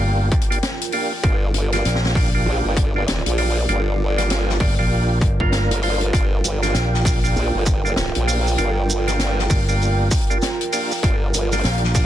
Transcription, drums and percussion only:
0.31 kick, closed hi-hat
0.41 closed hi-hat
0.52 closed hi-hat
0.63 snare, closed hi-hat
0.81 closed hi-hat
0.92 open hi-hat
1.23 kick, closed hi-hat
1.54 closed hi-hat
1.72 snare, closed hi-hat
1.85 snare, closed hi-hat
1.95 snare
2.04 snare
2.05 snare
2.15 kick, snare, open hi-hat
2.77 kick, closed hi-hat
3.08 snare, closed hi-hat
3.26 closed hi-hat
3.38 open hi-hat
3.69 closed hi-hat
4.18 snare, closed hi-hat
4.30 snare, closed hi-hat
4.49 snare
4.60 kick, open hi-hat
5.21 kick, closed hi-hat
5.40 kick
5.52 snare, closed hi-hat
5.71 closed hi-hat
5.82 open hi-hat
6.01 closed hi-hat
6.13 kick, closed hi-hat, maracas
6.44 closed hi-hat, maracas
6.63 snare, closed hi-hat, maracas
6.74 snare, closed hi-hat, maracas
6.94 snare
7.05 kick, snare, open hi-hat, maracas
7.25 maracas
7.36 maracas
7.66 kick, closed hi-hat, maracas
7.86 maracas
7.96 snare, closed hi-hat, maracas
8.15 closed hi-hat
8.28 open hi-hat, maracas
8.47 maracas
8.58 closed hi-hat, maracas
8.90 maracas
9.07 snare, closed hi-hat, maracas
9.19 snare, closed hi-hat, maracas
9.39 snare
9.50 kick, open hi-hat, maracas
9.69 maracas
9.82 maracas
10.11 kick, closed hi-hat, maracas
10.14 closed hi-hat
10.17 closed hi-hat
10.21 closed hi-hat
10.27 closed hi-hat, maracas
10.42 snare, closed hi-hat, maracas
10.61 closed hi-hat
10.72 open hi-hat, maracas
10.91 maracas
11.03 kick, closed hi-hat, maracas
11.34 closed hi-hat, maracas
11.51 snare, closed hi-hat, maracas
11.54 closed hi-hat
11.57 closed hi-hat
11.60 closed hi-hat
11.63 snare, closed hi-hat, maracas
11.68 closed hi-hat
11.73 closed hi-hat
11.78 closed hi-hat
11.84 snare
11.94 kick, snare, open hi-hat, maracas

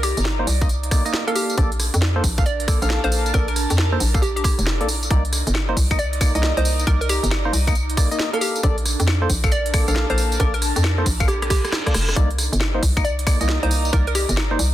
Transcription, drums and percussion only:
0.03 cross-stick, open hi-hat, tambourine
0.17 closed hi-hat, tambourine
0.25 snare
0.47 open hi-hat, tambourine
0.61 kick, tambourine
0.69 closed hi-hat, tambourine
0.83 closed hi-hat
0.91 kick, cross-stick, open hi-hat, tambourine
1.06 closed hi-hat, tambourine
1.14 snare, tambourine
1.28 closed hi-hat
1.36 open hi-hat, tambourine
1.50 closed hi-hat, tambourine
1.58 kick, closed hi-hat, tambourine
1.72 closed hi-hat
1.80 cross-stick, open hi-hat, tambourine
1.94 closed hi-hat, tambourine
2.02 snare, tambourine
2.24 kick, open hi-hat, tambourine
2.38 kick, tambourine
2.46 closed hi-hat, tambourine
2.60 closed hi-hat
2.68 kick, cross-stick, open hi-hat, tambourine
2.82 closed hi-hat, tambourine
2.90 snare
3.04 closed hi-hat
3.12 open hi-hat, tambourine
3.26 closed hi-hat, tambourine
3.34 kick, closed hi-hat, tambourine
3.48 closed hi-hat
3.56 cross-stick, open hi-hat, tambourine
3.70 closed hi-hat, tambourine
3.78 snare
4.00 open hi-hat, tambourine
4.14 kick, tambourine
4.23 closed hi-hat, tambourine
4.37 closed hi-hat
4.44 kick, cross-stick, open hi-hat, tambourine
4.59 closed hi-hat, tambourine
4.67 snare
4.81 closed hi-hat
4.89 open hi-hat, tambourine
5.03 closed hi-hat, tambourine
5.11 kick, closed hi-hat
5.25 closed hi-hat
5.33 cross-stick, open hi-hat, tambourine
5.47 closed hi-hat, tambourine
5.55 snare, tambourine, claves
5.77 kick, open hi-hat, tambourine
5.91 kick, tambourine, claves
5.99 closed hi-hat, tambourine
6.13 closed hi-hat
6.21 kick, cross-stick, open hi-hat, tambourine, claves
6.35 closed hi-hat, tambourine
6.43 snare, tambourine
6.57 closed hi-hat
6.65 open hi-hat, tambourine
6.79 closed hi-hat, tambourine
6.87 kick, closed hi-hat
7.01 closed hi-hat
7.09 cross-stick, open hi-hat, tambourine
7.24 closed hi-hat, tambourine
7.31 snare, tambourine, claves
7.53 open hi-hat, tambourine
7.67 kick, tambourine, claves
7.75 closed hi-hat, tambourine
7.90 closed hi-hat
7.97 kick, cross-stick, open hi-hat, tambourine
8.11 closed hi-hat, tambourine
8.19 snare, tambourine
8.34 closed hi-hat
8.41 open hi-hat, tambourine
8.56 closed hi-hat, tambourine
8.63 kick, closed hi-hat, tambourine
8.78 closed hi-hat
8.86 cross-stick, open hi-hat, tambourine
9.00 closed hi-hat, tambourine
9.08 snare, tambourine, claves
9.30 kick, open hi-hat, tambourine
9.44 kick, tambourine, claves
9.52 closed hi-hat, tambourine
9.66 closed hi-hat
9.74 kick, cross-stick, open hi-hat, tambourine, claves
9.88 closed hi-hat, tambourine
9.96 snare
10.10 closed hi-hat
10.18 open hi-hat, tambourine
10.32 closed hi-hat, tambourine
10.40 kick, closed hi-hat
10.54 closed hi-hat
10.62 cross-stick, open hi-hat, tambourine
10.76 closed hi-hat, tambourine
10.84 snare, tambourine, claves
11.06 kick, open hi-hat, tambourine
11.20 kick, tambourine, claves
11.28 cross-stick, closed hi-hat, tambourine
11.42 cross-stick, closed hi-hat
11.50 kick, cross-stick, open hi-hat, tambourine
11.65 cross-stick, closed hi-hat, tambourine
11.73 cross-stick, snare, tambourine
11.86 kick, cross-stick, closed hi-hat
11.94 cross-stick, open hi-hat, tambourine
12.09 cross-stick, closed hi-hat, tambourine
12.16 kick, closed hi-hat, tambourine
12.31 closed hi-hat
12.38 cross-stick, open hi-hat, tambourine
12.53 closed hi-hat, tambourine
12.61 snare, tambourine, claves
12.83 kick, open hi-hat, tambourine
12.97 kick, tambourine, claves
13.05 closed hi-hat, tambourine
13.19 closed hi-hat
13.27 kick, cross-stick, open hi-hat, tambourine, claves
13.41 closed hi-hat, tambourine
13.49 snare
13.63 closed hi-hat
13.71 open hi-hat, tambourine
13.85 closed hi-hat, tambourine
13.93 kick, closed hi-hat
14.07 closed hi-hat
14.15 cross-stick, open hi-hat, tambourine
14.29 closed hi-hat, tambourine
14.37 snare, tambourine, claves
14.59 open hi-hat, tambourine

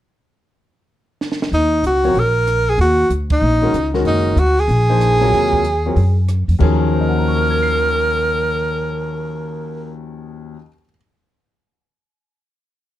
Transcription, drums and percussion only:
1.21 snare
1.32 snare
1.42 snare
1.53 open hi-hat
1.84 closed hi-hat
2.04 open hi-hat
2.15 open hi-hat
2.47 cross-stick, closed hi-hat
2.79 open hi-hat
3.10 closed hi-hat
3.30 kick, ride
3.74 cross-stick, closed hi-hat
3.94 snare
4.05 open hi-hat
4.37 closed hi-hat
4.57 open hi-hat
4.69 open hi-hat
5.01 cross-stick, closed hi-hat
5.21 open hi-hat
5.33 snare, open hi-hat
5.53 kick
5.65 closed hi-hat
5.96 open hi-hat
6.29 cross-stick, closed hi-hat
6.49 open hi-hat
6.60 kick, crash

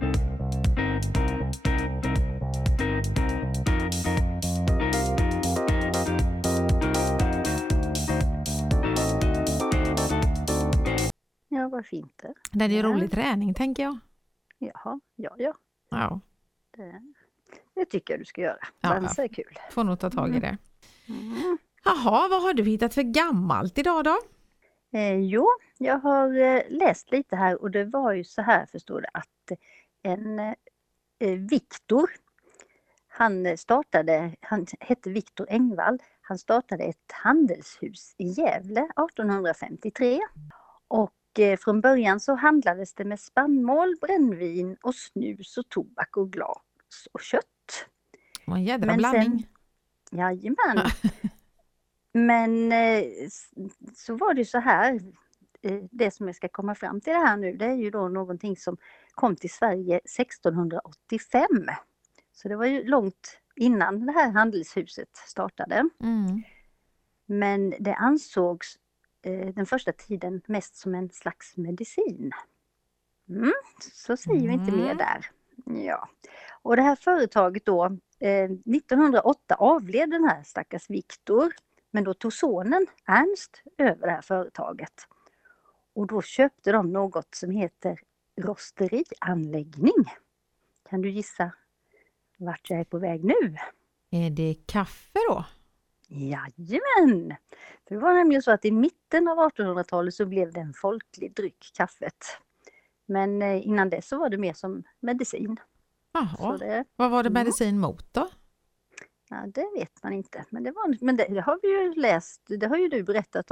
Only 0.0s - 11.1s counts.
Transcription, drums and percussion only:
0.14 kick, closed hi-hat
0.52 closed hi-hat
0.64 kick, closed hi-hat
1.03 closed hi-hat
1.15 kick, closed hi-hat
1.28 closed hi-hat
1.53 closed hi-hat
1.65 kick, closed hi-hat
1.78 closed hi-hat
2.04 closed hi-hat
2.16 kick, closed hi-hat
2.54 closed hi-hat
2.66 kick, closed hi-hat
2.79 closed hi-hat
3.04 closed hi-hat
3.16 kick, closed hi-hat
3.29 closed hi-hat
3.54 closed hi-hat
3.67 kick, closed hi-hat
3.80 closed hi-hat
3.92 open hi-hat
4.17 kick, closed hi-hat
4.42 open hi-hat
4.56 closed hi-hat
4.68 kick, closed hi-hat
4.93 open hi-hat
5.06 closed hi-hat
5.18 kick, closed hi-hat
5.31 closed hi-hat
5.43 open hi-hat
5.56 closed hi-hat
5.68 kick, closed hi-hat
5.81 closed hi-hat
5.94 open hi-hat
6.07 closed hi-hat
6.19 kick, closed hi-hat
6.44 open hi-hat
6.57 closed hi-hat
6.69 kick, closed hi-hat
6.82 closed hi-hat
6.94 open hi-hat
7.07 closed hi-hat
7.20 kick, closed hi-hat
7.33 closed hi-hat
7.45 open hi-hat
7.58 closed hi-hat
7.70 kick, closed hi-hat
7.83 closed hi-hat
7.95 open hi-hat
8.21 kick, closed hi-hat
8.46 open hi-hat
8.59 closed hi-hat
8.71 kick, closed hi-hat
8.96 open hi-hat
9.09 closed hi-hat
9.21 kick, closed hi-hat
9.35 closed hi-hat
9.47 open hi-hat
9.60 closed hi-hat
9.72 kick, closed hi-hat
9.85 closed hi-hat
9.97 open hi-hat
10.10 closed hi-hat
10.22 kick, closed hi-hat
10.35 closed hi-hat
10.48 open hi-hat
10.61 closed hi-hat
10.73 kick, closed hi-hat
10.86 closed hi-hat
10.98 open hi-hat

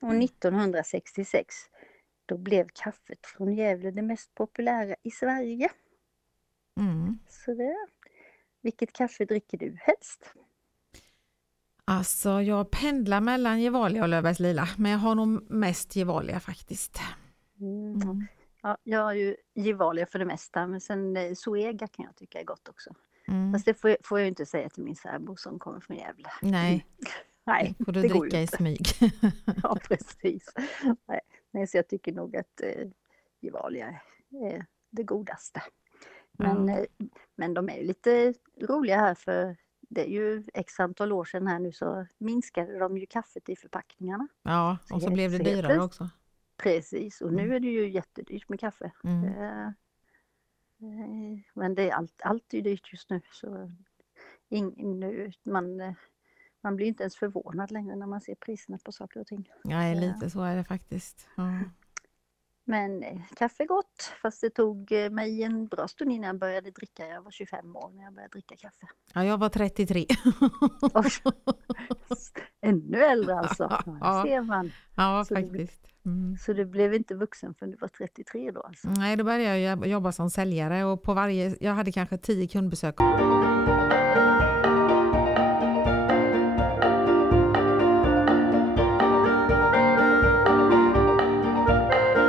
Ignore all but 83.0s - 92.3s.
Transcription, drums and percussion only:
83.06 bombo rim
83.67 bombo rim, bombo low
83.91 bombo rim
84.04 bombo rim
84.15 bombo rim
84.39 bombo rim, bombo low
84.64 bombo rim
84.89 bombo rim
85.13 bombo low
85.36 bombo rim
85.49 bombo rim
85.85 bombo low
85.98 bombo rim
86.10 bombo rim
86.58 bombo rim, bombo low
86.82 bombo rim
86.94 bombo rim
87.07 bombo rim
87.31 bombo low
87.43 bombo rim
87.55 bombo rim
88.03 bombo rim, bombo low
88.28 bombo rim
88.40 bombo rim
88.52 bombo rim
88.76 bombo low
88.88 bombo rim
89.00 bombo rim
89.49 bombo rim, bombo low
89.86 bombo rim
89.98 bombo rim
90.22 bombo low
90.34 bombo rim
90.46 bombo rim
90.59 bombo rim
90.71 bombo rim
90.95 bombo low
91.19 bombo rim
91.68 bombo low
91.80 bombo rim
91.92 bombo rim

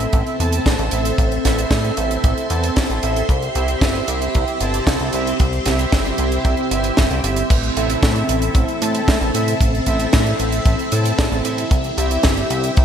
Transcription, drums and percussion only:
0.00 closed hi-hat
0.13 kick, closed hi-hat
0.27 closed hi-hat
0.40 closed hi-hat
0.52 closed hi-hat
0.66 kick, snare, closed hi-hat
0.79 closed hi-hat
0.91 closed hi-hat
1.05 closed hi-hat
1.18 kick, closed hi-hat
1.32 closed hi-hat
1.45 kick, snare, closed hi-hat
1.58 closed hi-hat
1.71 kick, snare, closed hi-hat
1.85 closed hi-hat
1.97 closed hi-hat
2.11 closed hi-hat
2.24 kick, closed hi-hat
2.38 closed hi-hat
2.50 closed hi-hat
2.64 closed hi-hat
2.76 kick, snare, closed hi-hat
2.90 closed hi-hat
3.03 closed hi-hat
3.16 closed hi-hat
3.29 kick, closed hi-hat
3.42 closed hi-hat
3.55 closed hi-hat
3.68 closed hi-hat
3.81 kick, snare, closed hi-hat
3.95 closed hi-hat
4.08 closed hi-hat
4.22 closed hi-hat
4.35 kick, closed hi-hat
4.48 closed hi-hat
4.60 closed hi-hat
4.74 closed hi-hat
4.87 kick, snare, closed hi-hat
4.99 closed hi-hat
5.13 closed hi-hat
5.27 closed hi-hat
5.40 kick, closed hi-hat
5.53 closed hi-hat
5.66 kick, snare, closed hi-hat
5.79 closed hi-hat
5.92 kick, snare, closed hi-hat
6.06 closed hi-hat
6.18 closed hi-hat
6.32 closed hi-hat
6.45 kick, closed hi-hat
6.57 closed hi-hat
6.71 closed hi-hat
6.84 closed hi-hat
6.97 kick, snare, closed hi-hat
7.10 closed hi-hat
7.24 closed hi-hat
7.36 closed hi-hat
7.50 kick, closed hi-hat, crash
7.63 closed hi-hat
7.77 closed hi-hat
7.90 closed hi-hat
8.03 kick, snare, closed hi-hat
8.16 closed hi-hat
8.29 closed hi-hat
8.42 closed hi-hat
8.55 kick, closed hi-hat
8.68 closed hi-hat
8.82 closed hi-hat
8.95 closed hi-hat
9.08 kick, snare, closed hi-hat
9.21 closed hi-hat
9.35 closed hi-hat
9.48 closed hi-hat
9.61 kick, closed hi-hat
9.75 closed hi-hat
9.86 kick, closed hi-hat
10.00 closed hi-hat
10.13 kick, snare, closed hi-hat
10.27 closed hi-hat
10.39 closed hi-hat
10.52 closed hi-hat
10.66 kick, closed hi-hat
10.79 closed hi-hat
10.92 closed hi-hat
11.05 closed hi-hat
11.19 kick, snare, closed hi-hat
11.32 closed hi-hat
11.45 closed hi-hat
11.58 closed hi-hat
11.71 kick, closed hi-hat
11.84 closed hi-hat
11.98 closed hi-hat
12.11 closed hi-hat
12.23 kick, snare, closed hi-hat
12.37 closed hi-hat
12.50 closed hi-hat
12.64 closed hi-hat
12.77 kick, closed hi-hat

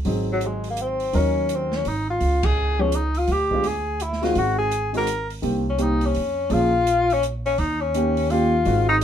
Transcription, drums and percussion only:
0.05 kick, open hi-hat
0.41 closed hi-hat
0.64 open hi-hat
0.77 closed hi-hat
1.00 open hi-hat
1.13 kick, open hi-hat
1.49 closed hi-hat
1.72 snare
1.85 open hi-hat
2.20 kick, open hi-hat
2.43 kick, ride
2.92 closed hi-hat
3.15 open hi-hat
3.27 kick, open hi-hat
3.51 kick
3.64 open hi-hat
4.00 closed hi-hat
4.13 snare
4.23 snare, open hi-hat
4.35 kick, open hi-hat
4.71 closed hi-hat
4.94 open hi-hat
5.07 closed hi-hat
5.30 open hi-hat
5.43 kick, open hi-hat
5.78 closed hi-hat
6.01 open hi-hat
6.14 open hi-hat
6.50 kick, open hi-hat
6.87 closed hi-hat
7.10 open hi-hat
7.23 closed hi-hat
7.46 open hi-hat
7.58 kick, open hi-hat
7.94 closed hi-hat
8.17 open hi-hat
8.30 open hi-hat
8.65 kick, open hi-hat

